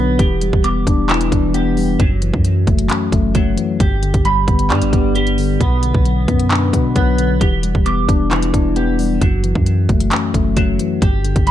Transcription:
Already playing: 808-style bass B1, tine electric piano B2 D3 F#3 B3 D4, clean electric guitar B3
0.19 808-style bass E1, tine electric piano E3, clean electric guitar G4, kick, closed hi-hat
0.41 tine electric piano G3, closed hi-hat
0.53 808-style bass E1, kick
0.64 tine electric piano B3, clean electric guitar D6, closed hi-hat
0.87 808-style bass E1, tine electric piano D4, kick, closed hi-hat
1.09 clean electric guitar E3, tine electric piano E4, clap, closed hi-hat
1.21 closed hi-hat
1.32 808-style bass E1, tine electric piano D4, kick, closed hi-hat
1.54 tine electric piano B3, clean electric guitar G4, closed hi-hat
1.77 tine electric piano G3, open hi-hat
2.00 808-style bass F#1, tine electric piano F#2, clean electric guitar F#3, kick, closed hi-hat
2.22 tine electric piano E3, closed hi-hat
2.34 808-style bass F#2, kick
2.45 tine electric piano F#3, closed hi-hat
2.67 808-style bass F#1, tine electric piano A3, kick, closed hi-hat
2.79 closed hi-hat
2.89 tine electric piano C#4, clap, closed hi-hat
3.12 808-style bass F#1, tine electric piano A3, kick, closed hi-hat
3.35 808-style bass F#1, clean electric guitar F#3, tine electric piano F#3, kick, closed hi-hat
3.58 tine electric piano E3, closed hi-hat
3.80 808-style bass G1, tine electric piano G2, clean electric guitar G4, kick, closed hi-hat
4.03 tine electric piano D3, closed hi-hat
4.14 808-style bass G1, kick, closed hi-hat
4.25 tine electric piano G3, clean electric guitar B5, closed hi-hat
4.48 808-style bass G1, tine electric piano B3, kick, closed hi-hat
4.59 closed hi-hat
4.70 808-style bass G2, clean electric guitar G3, tine electric piano D4, clap, closed hi-hat
4.82 808-style bass G1, closed hi-hat
4.93 808-style bass G1, tine electric piano B3, kick, closed hi-hat
5.15 tine electric piano G3, clean electric guitar G4, closed hi-hat
5.27 closed hi-hat
5.38 tine electric piano D3, open hi-hat
5.60 808-style bass B1, tine electric piano B2, clean electric guitar B3, kick, closed hi-hat
5.83 tine electric piano D3, closed hi-hat
5.94 808-style bass B1, kick
6.05 tine electric piano F#3, closed hi-hat
6.28 808-style bass F#2, tine electric piano B3, kick, closed hi-hat
6.39 closed hi-hat
6.50 tine electric piano D4, clap, closed hi-hat
6.73 808-style bass B2, tine electric piano B3, kick, closed hi-hat
6.96 808-style bass B1, tine electric piano F#3, clean electric guitar B3, kick, closed hi-hat
7.18 tine electric piano D3, closed hi-hat
7.41 808-style bass E1, tine electric piano E3, clean electric guitar G4, kick, closed hi-hat
7.63 tine electric piano G3, closed hi-hat
7.75 808-style bass E1, kick
7.86 tine electric piano B3, clean electric guitar D6, closed hi-hat
8.09 808-style bass E1, tine electric piano D4, kick, closed hi-hat
8.31 clean electric guitar E3, tine electric piano E4, clap, closed hi-hat
8.43 closed hi-hat
8.54 808-style bass E1, tine electric piano D4, kick, closed hi-hat
8.76 tine electric piano B3, clean electric guitar G4, closed hi-hat
8.99 tine electric piano G3, open hi-hat
9.21 808-style bass F#1, tine electric piano F#2, clean electric guitar F#3, kick, closed hi-hat
9.44 tine electric piano E3, closed hi-hat
9.55 808-style bass F#2, kick
9.66 tine electric piano F#3, closed hi-hat
9.89 808-style bass F#1, tine electric piano A3, kick, closed hi-hat
10.00 closed hi-hat
10.11 tine electric piano C#4, clap, closed hi-hat
10.34 808-style bass F#1, tine electric piano A3, kick, closed hi-hat
10.57 808-style bass F#1, clean electric guitar F#3, tine electric piano F#3, kick, closed hi-hat
10.79 tine electric piano E3, closed hi-hat
11.02 808-style bass G1, tine electric piano G2, clean electric guitar G4, kick, closed hi-hat
11.24 tine electric piano D3, closed hi-hat
11.36 808-style bass G1, kick, closed hi-hat
11.47 tine electric piano G3, clean electric guitar B5, closed hi-hat

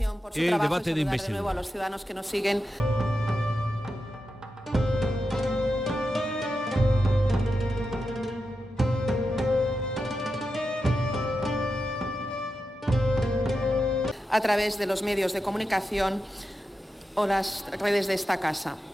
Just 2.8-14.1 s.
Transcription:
Already playing: upright bass A1, oud D4, kamancheh D5
3.00 darbuka tek, frame drum
3.28 darbuka tek, frame drum
3.42 darbuka ka
3.85 darbuka tek, frame drum
4.14 darbuka tek
4.28 darbuka ka
4.42 darbuka tek
4.57 darbuka ka
4.66 oud D4
4.72 upright bass G1, oud C4, kamancheh C5, darbuka dum, frame drum
4.88 darbuka ka
5.02 oud A#3, darbuka tek, frame drum
5.30 oud C4, kamancheh C5, darbuka tek, frame drum
5.39 oud A#3
5.43 oud C4, kamancheh C5, darbuka ka
5.86 oud D4, darbuka tek, frame drum
5.90 kamancheh D5
6.15 oud D#4, kamancheh D#5
6.42 oud D4
6.46 kamancheh D5, darbuka ka
6.67 oud A#3
6.71 oud C4, kamancheh C5
6.76 upright bass G1, frame drum, darbuka dum
6.92 darbuka ka
7.05 darbuka tek, frame drum
7.26 oud A#3, kamancheh C5
7.30 kamancheh A#4, frame drum
7.34 darbuka tek
7.39 oud A#3
7.46 oud A#3, darbuka ka
7.52 oud A#3
7.60 oud A#3
7.70 oud A#3
7.77 oud A#3
7.84 oud A#3
7.92 oud A#3, darbuka tek, frame drum
8.01 oud A#3
8.08 oud A#3
8.16 oud A#3
8.23 oud A#3
8.28 oud A#3
8.51 darbuka ka
8.79 upright bass G1, oud C4, kamancheh C5, darbuka dum, frame drum
8.95 darbuka ka
9.08 oud A#3, kamancheh A#4, darbuka tek, frame drum
9.31 kamancheh D5
9.37 oud C4, kamancheh C5, darbuka tek, frame drum
9.53 darbuka ka
9.82 kamancheh C5
9.96 oud D4, kamancheh D5, darbuka tek, frame drum
10.05 oud D4
10.11 oud D4
10.20 oud D4
10.26 oud D4
10.34 oud D4
10.41 oud D4, kamancheh D5
10.54 oud D#4, kamancheh D#5
10.83 upright bass G1, oud D4, kamancheh D5, darbuka dum, frame drum
10.98 darbuka ka
11.13 oud C4, darbuka tek, frame drum
11.42 oud D4, kamancheh D5, darbuka tek, frame drum
11.57 darbuka ka
12.01 darbuka tek, frame drum
12.29 kamancheh D5, darbuka ka
12.60 darbuka ka
12.82 oud D4, kamancheh C5
12.87 upright bass G1, darbuka dum, frame drum
12.92 oud C4
13.03 darbuka ka
13.17 darbuka tek, frame drum
13.22 oud A#3
13.46 oud C4, kamancheh C5, darbuka tek, frame drum
13.55 kamancheh D5
13.60 kamancheh C5, darbuka ka
13.71 kamancheh D5
13.79 kamancheh C5
14.04 oud D4, kamancheh D5, darbuka tek, frame drum

